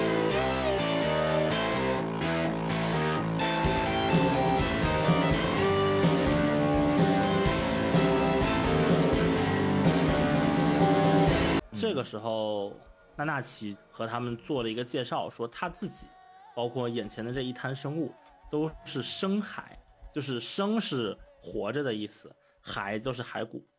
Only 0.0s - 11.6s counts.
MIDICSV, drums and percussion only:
0, 0, Header, 1, 2, 480
1, 0, Start_track
1, 0, Tempo, 476569
1, 1755, Time_signature, 4, 2, 24, 8
1, 11678, End_track
2, 0, Start_track
2, 0, Title_t, "Drums"
2, 3669, Note_on_c, 9, 46, 45
2, 3671, Note_on_c, 9, 36, 116
2, 3770, Note_off_c, 9, 46, 0
2, 3772, Note_off_c, 9, 36, 0
2, 4150, Note_on_c, 9, 46, 49
2, 4159, Note_on_c, 9, 38, 110
2, 4251, Note_off_c, 9, 46, 0
2, 4260, Note_off_c, 9, 38, 0
2, 4627, Note_on_c, 9, 36, 101
2, 4630, Note_on_c, 9, 46, 49
2, 4728, Note_off_c, 9, 36, 0
2, 4731, Note_off_c, 9, 46, 0
2, 4868, Note_on_c, 9, 36, 78
2, 4968, Note_off_c, 9, 36, 0
2, 5108, Note_on_c, 9, 46, 46
2, 5117, Note_on_c, 9, 38, 104
2, 5208, Note_off_c, 9, 46, 0
2, 5217, Note_off_c, 9, 38, 0
2, 5347, Note_on_c, 9, 36, 98
2, 5448, Note_off_c, 9, 36, 0
2, 5585, Note_on_c, 9, 46, 56
2, 5685, Note_off_c, 9, 46, 0
2, 6067, Note_on_c, 9, 46, 51
2, 6076, Note_on_c, 9, 38, 107
2, 6168, Note_off_c, 9, 46, 0
2, 6177, Note_off_c, 9, 38, 0
2, 6309, Note_on_c, 9, 36, 98
2, 6410, Note_off_c, 9, 36, 0
2, 6553, Note_on_c, 9, 46, 50
2, 6653, Note_off_c, 9, 46, 0
2, 6791, Note_on_c, 9, 36, 75
2, 6800, Note_on_c, 9, 38, 36
2, 6891, Note_off_c, 9, 36, 0
2, 6901, Note_off_c, 9, 38, 0
2, 6922, Note_on_c, 9, 38, 30
2, 7023, Note_off_c, 9, 38, 0
2, 7028, Note_on_c, 9, 46, 49
2, 7037, Note_on_c, 9, 38, 97
2, 7129, Note_off_c, 9, 46, 0
2, 7138, Note_off_c, 9, 38, 0
2, 7508, Note_on_c, 9, 46, 53
2, 7509, Note_on_c, 9, 36, 113
2, 7609, Note_off_c, 9, 46, 0
2, 7610, Note_off_c, 9, 36, 0
2, 7988, Note_on_c, 9, 46, 47
2, 7997, Note_on_c, 9, 38, 100
2, 8089, Note_off_c, 9, 46, 0
2, 8098, Note_off_c, 9, 38, 0
2, 8472, Note_on_c, 9, 36, 103
2, 8472, Note_on_c, 9, 46, 47
2, 8572, Note_off_c, 9, 36, 0
2, 8572, Note_off_c, 9, 46, 0
2, 8711, Note_on_c, 9, 36, 79
2, 8719, Note_on_c, 9, 38, 32
2, 8811, Note_off_c, 9, 36, 0
2, 8819, Note_off_c, 9, 38, 0
2, 8845, Note_on_c, 9, 38, 33
2, 8946, Note_off_c, 9, 38, 0
2, 8950, Note_on_c, 9, 46, 47
2, 8959, Note_on_c, 9, 38, 105
2, 9051, Note_off_c, 9, 46, 0
2, 9060, Note_off_c, 9, 38, 0
2, 9192, Note_on_c, 9, 36, 101
2, 9293, Note_off_c, 9, 36, 0
2, 9430, Note_on_c, 9, 46, 51
2, 9531, Note_off_c, 9, 46, 0
2, 9914, Note_on_c, 9, 46, 48
2, 9923, Note_on_c, 9, 38, 97
2, 10014, Note_off_c, 9, 46, 0
2, 10024, Note_off_c, 9, 38, 0
2, 10154, Note_on_c, 9, 36, 103
2, 10254, Note_off_c, 9, 36, 0
2, 10405, Note_on_c, 9, 38, 51
2, 10505, Note_off_c, 9, 38, 0
2, 10645, Note_on_c, 9, 38, 66
2, 10746, Note_off_c, 9, 38, 0
2, 10883, Note_on_c, 9, 38, 83
2, 10984, Note_off_c, 9, 38, 0
2, 11000, Note_on_c, 9, 38, 67
2, 11101, Note_off_c, 9, 38, 0
2, 11119, Note_on_c, 9, 38, 92
2, 11220, Note_off_c, 9, 38, 0
2, 11244, Note_on_c, 9, 38, 76
2, 11344, Note_off_c, 9, 38, 0
2, 11348, Note_on_c, 9, 49, 127
2, 11355, Note_on_c, 9, 36, 117
2, 11449, Note_off_c, 9, 49, 0
2, 11456, Note_off_c, 9, 36, 0
2, 11585, Note_on_c, 9, 51, 59
2, 11678, Note_off_c, 9, 51, 0
2, 11678, End_track
0, 0, End_of_file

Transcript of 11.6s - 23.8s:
这个时候，娜娜奇和他们做了一个介绍，说他自己，包括眼前的这一滩生物。都是生海，就是生是活着的意思，海就是骸骨。